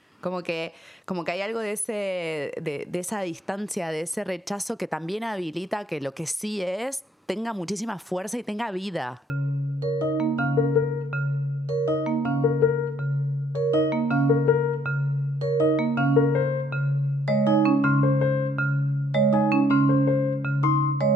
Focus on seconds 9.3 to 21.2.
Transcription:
9.30 9.51 C#3 medium
9.82 10.07 A#4 medium
9.82 10.07 C#5 soft
10.01 10.25 D#4 medium
10.01 10.26 D#5 medium
10.20 10.44 A#3 medium
10.38 10.63 C#3 medium
10.38 10.63 C#4 medium
10.38 10.63 F5 medium
10.57 10.74 A#4 medium
10.76 11.00 A#4 medium
11.13 11.37 C#3 medium
11.69 11.93 A#4 medium
11.69 11.93 C#5 medium
11.88 12.12 D#4 medium
11.88 12.12 D#5 medium
12.06 12.31 A#3 medium
12.25 12.49 C#3 soft
12.25 12.49 C#4 medium
12.25 12.49 F5 medium
12.44 12.61 A#4 medium
12.62 12.86 A#4 medium
12.99 13.24 C#3 medium
13.55 13.80 A#4 medium
13.55 13.79 C#5 medium
13.73 13.98 D#4 medium
13.73 13.98 D#5 medium
13.92 14.17 A#3 medium
14.11 14.35 C#3 medium
14.11 14.35 C#4 medium
14.11 14.35 F5 medium
14.29 14.46 A#4 medium
14.48 14.73 A#4 medium
14.86 15.10 C#3 medium
15.41 15.66 A#4 medium
15.41 15.66 C#5 medium
15.60 15.84 D#4 medium
15.60 15.84 D#5 medium
15.79 16.03 A#3 medium
15.97 16.22 C#3 medium
15.97 16.22 C#4 medium
15.97 16.22 F5 medium
16.16 16.40 A#4 medium
16.35 16.59 C5 medium
16.72 16.96 C#3 medium
17.28 17.52 G#3 medium
17.28 17.52 C#5 medium
17.28 17.52 D#5 medium
17.47 17.71 D#4 medium
17.47 17.71 G#5 medium
17.65 17.90 C#4 medium
17.84 18.08 C#3 medium
17.84 18.08 C#4 medium
17.84 18.08 C6 medium
18.03 18.20 C5 medium
18.21 18.45 C5 medium
18.58 18.83 C#3 medium
19.14 19.39 G#3 medium
19.14 19.39 C#5 medium
19.14 19.39 D#5 medium
19.33 19.57 D#4 medium
19.33 19.57 G#5 medium
19.52 19.76 C#4 medium
19.70 19.95 C#3 medium
19.70 19.94 C#4 medium
19.70 19.95 C6 medium
19.89 20.06 C5 medium
20.07 20.32 C5 medium
20.45 20.69 C#3 medium
20.63 20.88 D#4 medium
20.63 20.88 C6 medium
21.01 21.15 G#3 medium
21.01 21.15 C#5 medium
21.01 21.15 D#5 medium

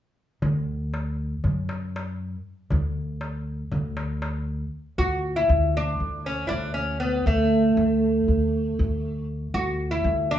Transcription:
0.42 1.33 D2 medium
0.42 darbuka dum medium
0.94 darbuka tek soft
1.44 2.34 F#2 medium
1.44 darbuka dum medium
1.69 darbuka tek soft
1.96 darbuka tek medium
2.70 3.62 D2 medium
2.70 darbuka dum medium
3.21 darbuka tek medium
3.72 4.62 D2 medium
3.72 darbuka dum medium
3.97 darbuka tek medium
4.22 darbuka tek medium
4.98 5.44 D2 medium
4.98 5.36 F#4 medium
5.36 5.76 E4 medium
5.49 5.94 D2 medium
5.77 6.23 D4 medium
6.00 6.45 D2 medium
6.26 6.45 C#4 medium
6.47 7.18 D2 medium
6.47 6.73 D4 medium
6.47 6.52 E4 medium
6.74 6.99 C#4 medium
7.00 7.26 B3 medium
7.26 7.71 D2 medium
7.26 9.25 A3 medium
7.77 8.22 D2 medium
8.28 8.73 D2 medium
8.79 9.47 D2 medium
9.54 9.99 D2 medium
9.54 9.91 F#4 medium
9.91 10.31 E4 medium
10.04 10.38 D2 medium
10.31 10.38 D4 medium

